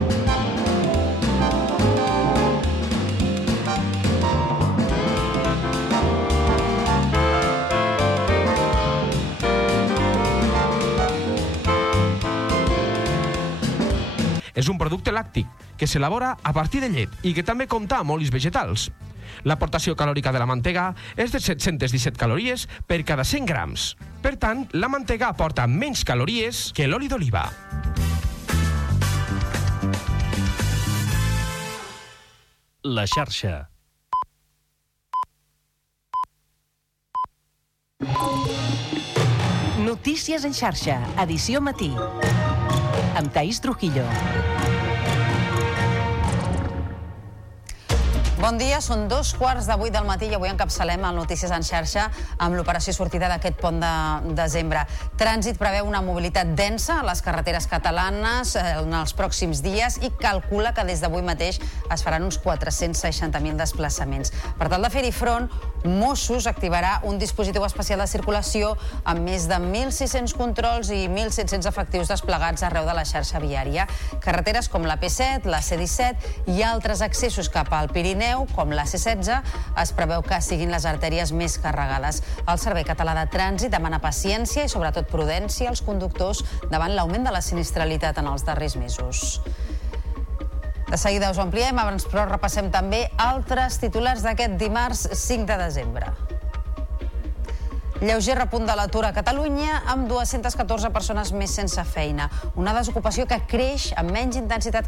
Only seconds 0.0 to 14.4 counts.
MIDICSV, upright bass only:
0, 0, Header, 1, 3, 480
1, 0, Start_track
1, 0, Key_signature, -1, "major"
1, 0, Tempo, 281822
1, 640, Time_signature, 4, 2, 24, 8
1, 24524, End_track
2, 0, Start_track
2, 0, Title_t, "Upright bass"
2, 0, Program_c, 0, 32
2, 137, Note_on_c, 0, 44, 70
2, 614, Note_off_c, 0, 44, 0
2, 637, Note_on_c, 0, 45, 81
2, 914, Note_off_c, 0, 45, 0
2, 1115, Note_on_c, 0, 41, 84
2, 1584, Note_off_c, 0, 41, 0
2, 1595, Note_on_c, 0, 40, 79
2, 2064, Note_off_c, 0, 40, 0
2, 2073, Note_on_c, 0, 36, 84
2, 2543, Note_off_c, 0, 36, 0
2, 2565, Note_on_c, 0, 34, 76
2, 2839, Note_off_c, 0, 34, 0
2, 3040, Note_on_c, 0, 32, 93
2, 3317, Note_off_c, 0, 32, 0
2, 3519, Note_on_c, 0, 34, 85
2, 3987, Note_off_c, 0, 34, 0
2, 4001, Note_on_c, 0, 38, 81
2, 4462, Note_off_c, 0, 38, 0
2, 4472, Note_on_c, 0, 39, 81
2, 4944, Note_off_c, 0, 39, 0
2, 4957, Note_on_c, 0, 43, 94
2, 5427, Note_off_c, 0, 43, 0
2, 5440, Note_on_c, 0, 41, 79
2, 5908, Note_off_c, 0, 41, 0
2, 5920, Note_on_c, 0, 45, 89
2, 6389, Note_off_c, 0, 45, 0
2, 6399, Note_on_c, 0, 43, 80
2, 6869, Note_off_c, 0, 43, 0
2, 6881, Note_on_c, 0, 41, 89
2, 7350, Note_off_c, 0, 41, 0
2, 7363, Note_on_c, 0, 40, 80
2, 7636, Note_off_c, 0, 40, 0
2, 7825, Note_on_c, 0, 43, 81
2, 8302, Note_off_c, 0, 43, 0
2, 8320, Note_on_c, 0, 41, 78
2, 8784, Note_off_c, 0, 41, 0
2, 8795, Note_on_c, 0, 34, 87
2, 9267, Note_off_c, 0, 34, 0
2, 9274, Note_on_c, 0, 36, 81
2, 9747, Note_off_c, 0, 36, 0
2, 9756, Note_on_c, 0, 38, 72
2, 10228, Note_off_c, 0, 38, 0
2, 10239, Note_on_c, 0, 40, 72
2, 10704, Note_off_c, 0, 40, 0
2, 10715, Note_on_c, 0, 38, 87
2, 11188, Note_off_c, 0, 38, 0
2, 11204, Note_on_c, 0, 33, 87
2, 11664, Note_off_c, 0, 33, 0
2, 11675, Note_on_c, 0, 37, 82
2, 12148, Note_off_c, 0, 37, 0
2, 12160, Note_on_c, 0, 38, 78
2, 12631, Note_off_c, 0, 38, 0
2, 12637, Note_on_c, 0, 40, 86
2, 13110, Note_off_c, 0, 40, 0
2, 13127, Note_on_c, 0, 45, 82
2, 13589, Note_off_c, 0, 45, 0
2, 13599, Note_on_c, 0, 43, 79
2, 14070, Note_off_c, 0, 43, 0
2, 14093, Note_on_c, 0, 41, 82
2, 14558, Note_off_c, 0, 41, 0
2, 14571, Note_on_c, 0, 39, 84
2, 15037, Note_off_c, 0, 39, 0
2, 15044, Note_on_c, 0, 38, 85
2, 15513, Note_off_c, 0, 38, 0
2, 15527, Note_on_c, 0, 36, 76
2, 15804, Note_off_c, 0, 36, 0
2, 16003, Note_on_c, 0, 34, 78
2, 16472, Note_off_c, 0, 34, 0
2, 16485, Note_on_c, 0, 33, 88
2, 16763, Note_off_c, 0, 33, 0
2, 16973, Note_on_c, 0, 31, 83
2, 17433, Note_off_c, 0, 31, 0
2, 17443, Note_on_c, 0, 36, 75
2, 17912, Note_off_c, 0, 36, 0
2, 17937, Note_on_c, 0, 38, 83
2, 18389, Note_off_c, 0, 38, 0
2, 18399, Note_on_c, 0, 38, 85
2, 18869, Note_off_c, 0, 38, 0
2, 18881, Note_on_c, 0, 42, 83
2, 19349, Note_off_c, 0, 42, 0
2, 19356, Note_on_c, 0, 39, 76
2, 19822, Note_off_c, 0, 39, 0
2, 19833, Note_on_c, 0, 41, 80
2, 20114, Note_off_c, 0, 41, 0
2, 20320, Note_on_c, 0, 43, 92
2, 20787, Note_off_c, 0, 43, 0
2, 20799, Note_on_c, 0, 45, 81
2, 21266, Note_off_c, 0, 45, 0
2, 21281, Note_on_c, 0, 41, 79
2, 21747, Note_off_c, 0, 41, 0
2, 21766, Note_on_c, 0, 45, 81
2, 22229, Note_off_c, 0, 45, 0
2, 22240, Note_on_c, 0, 38, 87
2, 22705, Note_off_c, 0, 38, 0
2, 22719, Note_on_c, 0, 40, 84
2, 23184, Note_off_c, 0, 40, 0
2, 23202, Note_on_c, 0, 36, 79
2, 23475, Note_off_c, 0, 36, 0
2, 23676, Note_on_c, 0, 29, 75
2, 23952, Note_off_c, 0, 29, 0
2, 24150, Note_on_c, 0, 31, 79
2, 24428, Note_off_c, 0, 31, 0
2, 24524, End_track
3, 0, Start_track
3, 0, Title_t, "Muted upright bass strokes"
3, 939, Note_on_c, 9, 29, 40
3, 1109, Note_off_c, 9, 29, 0
3, 2848, Note_on_c, 9, 29, 40
3, 3018, Note_off_c, 9, 29, 0
3, 3331, Note_on_c, 9, 29, 41
3, 3501, Note_off_c, 9, 29, 0
3, 7646, Note_on_c, 9, 29, 40
3, 7816, Note_off_c, 9, 29, 0
3, 15825, Note_on_c, 9, 29, 38
3, 15995, Note_off_c, 9, 29, 0
3, 16800, Note_on_c, 9, 29, 37
3, 16971, Note_off_c, 9, 29, 0
3, 20121, Note_on_c, 9, 29, 44
3, 20292, Note_off_c, 9, 29, 0
3, 23495, Note_on_c, 9, 29, 39
3, 23665, Note_off_c, 9, 29, 0
3, 23980, Note_on_c, 9, 29, 36
3, 24150, Note_off_c, 9, 29, 0
3, 24465, Note_on_c, 9, 29, 37
3, 24524, Note_off_c, 9, 29, 0
3, 24524, End_track
0, 0, End_of_file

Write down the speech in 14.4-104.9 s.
És un producte làctic, que s'elabora a partir de llet i que també compta amb olis vegetals. L'aportació calòrica de la mantega és de 717 calories per cada 100 grams. Per tant, la mantega aporta menys calories que l'oli d'oliva. La xarxa. Notícies en xarxa, edició matí. Amb Taís Trujillo. Bon dia, són dos quarts de vuit del matí i avui encapçalem el Notícies en xarxa amb l'operació sortida d'aquest pont de desembre. Trànsit preveu una mobilitat densa a les carreteres catalanes eh, en els pròxims dies i calcula que des d'avui mateix es faran uns 460.000 desplaçaments. Per tal de fer-hi front, Mossos activarà un dispositiu especial de circulació amb més de 1.600 controls i 1.700 efectius desplegats arreu de la xarxa viària. Carreteres com la P7, la C-17 i altres accessos cap al Pirineu, com la C-16, es preveu que siguin les artèries més carregades. El Servei Català de Trànsit demana paciència i sobretot prudència als conductors davant l'augment de la sinistralitat en els darrers mesos. De seguida us ho ampliem, abans però repassem també altres titulars d'aquest dimarts 5 de desembre. Lleuger repunt de l'atur a Catalunya amb 214 persones més sense feina. Una desocupació que creix amb menys intensitat